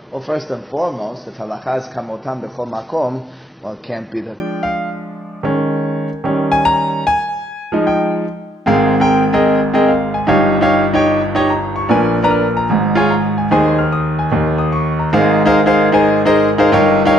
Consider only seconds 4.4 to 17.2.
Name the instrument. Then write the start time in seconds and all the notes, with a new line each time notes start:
grand piano
Already playing: F3 G#3 D4 G5
4.63 F5
5.43 D#3 G#3 C#4
6.24 D#3 G3 C#4
6.52 G#5
6.65 A#5
7.07 G#5
7.72 F3 G#3 D#4
7.87 G5
8.66 G#1 G#2 C4 G#4 A#4 F5
9.00 C4 G#4 A#4 G5
9.33 C4 G#4 A#4 D#5
9.73 C4 G#4 A#4 D#5
9.88 F5
10.14 G#5
10.27 G1 G2 D#4 G4 C#5 F5
10.61 D#4 G4 C#5 F5
10.94 D#4 G4 C#5 G5
11.35 D#4 G4 C#5 D#5
11.50 A#5
11.76 C#6
11.89 A#1 A#2 D4 A#4 B4 G#5
12.22 D4 A#4 B4 A#5
12.31 F6
12.57 A#5
12.70 G#1 G#2
12.95 F4 G#4 C#5 G#5
13.10 A#5
13.38 G#5
13.51 D#2 D#3 D#4 G#4 C5 G#5
13.78 F6
13.92 D#6
14.19 G#5
14.32 D#2 D#3
14.58 D#6
14.72 C#6
14.99 A#5
15.13 G#1 G#2 D#4 G#4 A#4 C5 F5
15.46 D#4 G#4 A#4 C5 F5
15.66 D#4 G#4 A#4 C5 F5
15.92 D#4 G#4 A#4 C5 G#5
16.25 D#4 G#4 A#4 C5 D#5
16.58 D#4 G#4 A#4 C5 F5
16.72 G1 G2 D#4 G4 A#4 C#5 F5
17.05 D#4 G4 A#4 C#5 F5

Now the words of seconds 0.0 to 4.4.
Well, first and foremost, if halakha is kamotam b'chol makom, well, it can't be that